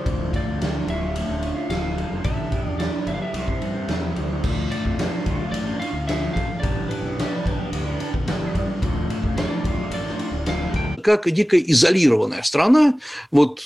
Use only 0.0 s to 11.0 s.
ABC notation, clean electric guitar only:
X:1
M:4/4
L:1/16
Q:1/4=110
K:Ddor
V:1 name="Clean electric guitar"
[D,,A,,D,A,F]2 [A,,D,A,F] [D,A,F] [D,,A,,D,A,F]2 [A,,D,A,F] [D,A,F] [A,,D,A,F] [D,A,F]2 [D,A,F] [D,,A,,D,A,F]2 [A,,D,A,F] [D,A,F] | [G,,D,G,B,DG]2 [G,B,DG] [G,B,DG] [G,,D,G,B,DG]2 [G,B,DG] [G,B,DG] [C,G,CEGc] [CEGc]2 [CEGc] [C,G,CEGc]2 [CEGc] [CEGc] | [D,,A,,D,A,F]3 [D,A,F] [D,,A,,D,A,F]2 [A,,D,A,F] [D,A,F]2 [D,A,F] [A,,D,A,F]2 [D,,A,,D,A,F]2 [A,,D,A,F]2 | [G,,D,G,B,DG]3 [G,B,DG] [G,,D,G,B,DG]2 [G,B,DG] [G,B,DG]2 [G,B,DG] [G,B,DG]2 [G,,D,G,B,DG]2 [G,B,DG]2 |
[D,,A,,D,A,F]3 [D,A,F] [D,,A,,D,A,F]2 [A,,D,A,F] [D,A,F]2 [D,A,F] [A,,D,A,F]2 [D,,A,,D,A,F]2 [A,,D,A,F]2 |]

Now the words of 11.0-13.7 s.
как дико изолированная страна, вот